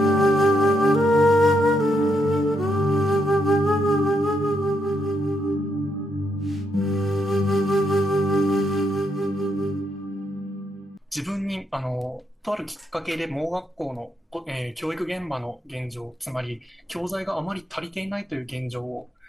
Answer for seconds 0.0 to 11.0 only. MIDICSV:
0, 0, Header, 1, 4, 480
1, 0, Start_track
1, 0, Key_signature, -2, "minor"
1, 0, Tempo, 500000
1, 10536, End_track
2, 0, Start_track
2, 0, Title_t, "Xiao"
2, 0, Program_c, 0, 77
2, 0, Note_on_c, 0, 67, 86
2, 912, Note_on_c, 0, 70, 95
2, 927, Note_off_c, 0, 67, 0
2, 1730, Note_on_c, 0, 69, 74
2, 1745, Note_off_c, 0, 70, 0
2, 2466, Note_off_c, 0, 69, 0
2, 2473, Note_on_c, 0, 67, 70
2, 3481, Note_off_c, 0, 67, 0
2, 3481, Note_on_c, 0, 68, 70
2, 3750, Note_off_c, 0, 68, 0
2, 3750, Note_on_c, 0, 67, 70
2, 4048, Note_off_c, 0, 67, 0
2, 4048, Note_on_c, 0, 68, 70
2, 4317, Note_off_c, 0, 68, 0
2, 4317, Note_on_c, 0, 67, 70
2, 5315, Note_off_c, 0, 67, 0
2, 6479, Note_on_c, 0, 67, 59
2, 9380, Note_off_c, 0, 67, 0
2, 10536, End_track
3, 0, Start_track
3, 0, Title_t, "Singing bowl"
3, 0, Program_c, 1, 14
3, 0, Note_on_c, 1, 57, 58
3, 6471, Note_on_c, 1, 55, 49
3, 6870, Note_off_c, 1, 57, 0
3, 9371, Note_off_c, 1, 55, 0
3, 10536, End_track
4, 0, Start_track
4, 0, Title_t, "Ambient pad"
4, 0, Program_c, 2, 92
4, 0, Note_on_c, 2, 43, 65
4, 0, Note_on_c, 2, 50, 76
4, 6469, Note_off_c, 2, 43, 0
4, 6475, Note_off_c, 2, 50, 0
4, 6481, Note_on_c, 2, 43, 75
4, 6486, Note_on_c, 2, 50, 72
4, 9381, Note_off_c, 2, 43, 0
4, 9386, Note_off_c, 2, 50, 0
4, 10536, End_track
0, 0, End_of_file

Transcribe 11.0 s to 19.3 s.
自分にあのとあるきっかけで盲学校の、えー、教育現場の現状つまり教材があまり足りていないという現状を